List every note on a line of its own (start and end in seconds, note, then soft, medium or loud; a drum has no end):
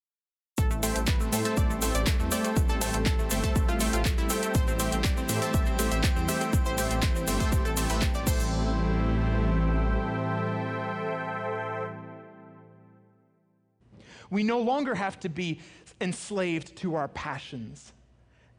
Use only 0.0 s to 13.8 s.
0.58 0.91 A1 loud
0.58 8.23 G3 medium
0.58 4.51 A3 medium
0.58 4.51 C4 medium
0.58 0.65 A4 loud
0.58 kick loud
0.58 closed hi-hat medium
0.58 shaker soft
0.71 0.77 A3 medium
0.71 shaker soft
0.83 0.90 A3 medium
0.83 0.98 A3 medium
0.83 0.98 A4 medium
0.83 0.98 C5 medium
0.83 0.98 E5 medium
0.83 0.98 G5 loud
0.83 open hi-hat loud
0.83 shaker medium
0.96 1.28 A1 medium
0.96 1.02 A3 medium
0.96 closed hi-hat medium
0.96 shaker soft
1.07 1.14 B4 medium
1.07 kick loud
1.07 clap loud
1.07 closed hi-hat medium
1.07 shaker medium
1.20 1.27 A3 medium
1.20 shaker soft
1.32 1.42 A2 medium
1.32 1.43 A3 medium
1.32 1.39 A3 medium
1.32 1.43 A4 medium
1.32 1.43 C5 medium
1.32 1.43 E5 medium
1.32 1.43 G5 loud
1.32 open hi-hat medium
1.32 shaker medium
1.44 1.69 A3 medium
1.44 1.52 A3 medium
1.44 1.68 A4 medium
1.44 1.69 C5 medium
1.44 1.68 E5 medium
1.44 1.69 A5 medium
1.44 closed hi-hat medium
1.44 shaker soft
1.57 1.90 A1 loud
1.57 1.64 D5 loud
1.57 kick loud
1.57 closed hi-hat medium
1.57 shaker soft
1.70 1.76 A3 medium
1.70 shaker soft
1.82 1.97 A3 medium
1.82 1.89 A3 medium
1.82 1.97 A4 medium
1.82 1.97 C5 medium
1.82 1.97 E5 medium
1.82 1.97 G5 medium
1.82 open hi-hat loud
1.82 shaker medium
1.94 2.04 A1 loud
1.94 2.01 D5 loud
1.94 closed hi-hat medium
1.94 shaker soft
2.07 2.14 A3 medium
2.07 kick loud
2.07 clap loud
2.07 closed hi-hat medium
2.07 shaker medium
2.20 2.29 E2 loud
2.20 2.26 A3 medium
2.20 shaker soft
2.31 2.55 A3 medium
2.31 2.55 A4 medium
2.31 2.55 C5 medium
2.31 2.38 D5 loud
2.31 2.55 E5 medium
2.31 2.55 G5 loud
2.31 cross-stick medium
2.31 open hi-hat medium
2.31 shaker loud
2.44 2.51 A3 medium
2.44 cross-stick medium
2.44 closed hi-hat medium
2.44 shaker soft
2.56 2.89 A1 loud
2.56 2.63 A3 medium
2.56 kick loud
2.56 closed hi-hat medium
2.56 shaker medium
2.69 2.76 A4 loud
2.69 shaker soft
2.81 2.96 A3 medium
2.81 2.88 A3 medium
2.81 2.96 A4 medium
2.81 2.96 C5 medium
2.81 2.96 E5 medium
2.81 2.96 G5 loud
2.81 open hi-hat loud
2.81 shaker loud
2.93 3.27 A1 medium
2.93 3.00 A3 medium
2.93 closed hi-hat medium
2.93 shaker soft
3.06 3.13 A4 medium
3.06 kick loud
3.06 clap loud
3.06 closed hi-hat medium
3.06 shaker medium
3.19 3.25 A3 medium
3.19 shaker soft
3.30 3.41 G1 loud
3.30 3.42 A3 medium
3.30 3.38 A3 medium
3.30 3.42 A4 medium
3.30 3.42 C5 medium
3.30 3.42 E5 medium
3.30 3.42 G5 medium
3.30 open hi-hat loud
3.30 shaker loud
3.44 3.67 A3 medium
3.44 3.67 A4 medium
3.44 3.50 A4 medium
3.44 3.67 C5 medium
3.44 3.67 E5 medium
3.44 3.67 A5 loud
3.44 kick medium
3.44 closed hi-hat medium
3.44 shaker soft
3.56 3.89 A1 loud
3.56 3.62 A3 medium
3.56 kick loud
3.56 closed hi-hat medium
3.56 shaker medium
3.68 3.75 F4 medium
3.68 cross-stick medium
3.68 shaker soft
3.80 3.95 A3 medium
3.80 3.87 A3 medium
3.80 3.95 A4 medium
3.80 3.95 C5 medium
3.80 3.95 E5 medium
3.80 3.95 G5 medium
3.80 open hi-hat loud
3.80 shaker medium
3.93 4.12 A1 medium
3.93 4.00 F4 medium
3.93 closed hi-hat medium
3.93 shaker soft
4.05 4.12 A3 medium
4.05 kick loud
4.05 clap loud
4.05 closed hi-hat medium
4.05 shaker medium
4.18 4.27 A1 medium
4.18 4.24 E4 loud
4.18 shaker soft
4.30 4.37 A3 medium
4.30 4.53 A4 loud
4.30 4.53 C5 medium
4.30 4.53 E5 medium
4.30 4.53 G5 loud
4.30 open hi-hat loud
4.30 shaker loud
4.43 4.49 A3 medium
4.43 closed hi-hat medium
4.43 shaker soft
4.54 4.88 A1 loud
4.54 8.23 E3 medium
4.54 8.23 C4 medium
4.54 4.62 C5 loud
4.54 8.53 G5 medium
4.54 kick loud
4.54 closed hi-hat medium
4.54 shaker medium
4.68 4.74 C4 medium
4.68 shaker soft
4.79 4.95 A3 medium
4.79 4.86 C4 medium
4.79 4.95 G4 medium
4.79 4.95 C5 medium
4.79 4.95 E5 medium
4.79 4.95 G5 loud
4.79 open hi-hat loud
4.79 shaker loud
4.92 5.25 A1 medium
4.92 4.99 C4 medium
4.92 closed hi-hat medium
4.92 shaker soft
5.04 5.11 D5 medium
5.04 kick loud
5.04 clap loud
5.04 closed hi-hat medium
5.04 shaker medium
5.17 5.24 C4 medium
5.17 shaker soft
5.29 5.39 A2 medium
5.29 5.40 A3 medium
5.29 5.36 C4 medium
5.29 5.40 G4 medium
5.29 5.40 C5 medium
5.29 5.40 E5 medium
5.29 5.40 G5 medium
5.29 open hi-hat loud
5.29 shaker loud
5.42 5.65 A3 medium
5.42 5.48 C4 medium
5.42 5.65 G4 medium
5.42 5.65 C5 medium
5.42 5.65 E5 medium
5.42 5.65 A5 loud
5.42 closed hi-hat medium
5.42 shaker soft
5.54 5.87 A1 loud
5.54 5.61 E5 loud
5.54 kick loud
5.54 closed hi-hat medium
5.54 shaker medium
5.66 5.73 C4 medium
5.66 shaker soft
5.79 5.94 A3 medium
5.79 5.85 C4 medium
5.79 5.94 G4 medium
5.79 5.94 C5 medium
5.79 5.94 E5 medium
5.79 5.94 G5 medium
5.79 open hi-hat loud
5.79 shaker loud
5.91 6.01 A1 loud
5.91 5.98 E5 loud
5.91 closed hi-hat medium
5.91 shaker soft
6.04 6.10 C4 medium
6.04 kick loud
6.04 clap loud
6.04 closed hi-hat medium
6.04 shaker medium
6.16 6.26 E2 loud
6.16 6.23 C4 medium
6.16 shaker soft
6.28 6.52 A3 loud
6.28 6.52 G4 medium
6.28 6.52 C5 medium
6.28 6.35 E5 loud
6.28 6.52 E5 medium
6.28 6.52 G5 loud
6.28 cross-stick medium
6.28 open hi-hat loud
6.28 shaker loud
6.41 6.47 C4 medium
6.41 cross-stick medium
6.41 closed hi-hat medium
6.41 shaker soft
6.53 6.86 A1 medium
6.53 6.60 C4 medium
6.53 kick loud
6.53 closed hi-hat medium
6.53 shaker medium
6.65 6.72 C5 loud
6.65 shaker soft
6.78 6.93 A3 medium
6.78 6.85 C4 medium
6.78 6.93 G4 medium
6.78 6.93 C5 medium
6.78 6.93 E5 medium
6.78 6.93 G5 loud
6.78 open hi-hat loud
6.78 shaker loud
6.91 7.23 A1 medium
6.91 6.97 C4 medium
6.91 closed hi-hat medium
6.91 shaker soft
7.02 7.10 C5 medium
7.02 kick loud
7.02 clap loud
7.02 closed hi-hat medium
7.02 shaker medium
7.15 7.22 C4 medium
7.15 shaker soft
7.27 7.37 G1 medium
7.27 7.38 A3 medium
7.27 7.34 C4 medium
7.27 7.38 G4 medium
7.27 7.38 C5 medium
7.27 7.38 E5 medium
7.27 7.38 G5 loud
7.27 open hi-hat loud
7.27 shaker loud
7.40 7.64 A3 medium
7.40 7.64 G4 medium
7.40 7.64 C5 medium
7.40 7.47 C5 medium
7.40 7.64 E5 medium
7.40 7.64 A5 loud
7.40 kick medium
7.40 closed hi-hat medium
7.40 shaker soft
7.52 7.85 A1 loud
7.52 7.59 C4 medium
7.52 kick loud
7.52 closed hi-hat medium
7.52 shaker medium
7.65 7.71 A4 medium
7.65 cross-stick medium
7.65 shaker soft
7.77 7.88 A3 medium
7.77 7.84 C4 medium
7.77 7.88 G4 medium
7.77 7.88 C5 medium
7.77 7.88 E5 medium
7.77 7.88 A5 medium
7.77 open hi-hat loud
7.77 shaker medium
7.89 8.09 A1 medium
7.89 8.04 A3 loud
7.89 8.04 G4 medium
7.89 7.96 B4 medium
7.89 8.04 C5 medium
7.89 8.04 E5 medium
7.89 8.04 G5 loud
7.89 closed hi-hat medium
7.89 shaker soft
8.02 8.09 C4 medium
8.02 kick loud
8.02 clap loud
8.02 closed hi-hat medium
8.02 shaker medium
8.14 8.24 A1 medium
8.14 8.21 D5 loud
8.14 shaker soft
8.27 9.96 A1 loud
8.27 11.83 A2 medium
8.27 11.84 E3 medium
8.27 11.83 G3 medium
8.27 11.83 C4 medium
8.27 11.83 A4 medium
8.27 11.83 C5 medium
8.27 11.83 E5 medium
8.27 11.83 G5 medium
8.27 kick loud
8.27 crash medium
8.27 shaker loud
8.39 shaker soft